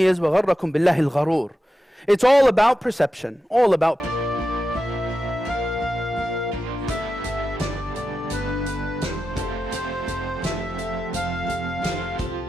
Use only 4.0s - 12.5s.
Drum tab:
HH |--------|xxxxxxxx|xxxxxxxx|
SD |--------|--o---o-|--o---o-|
BD |--------|o------o|-------o|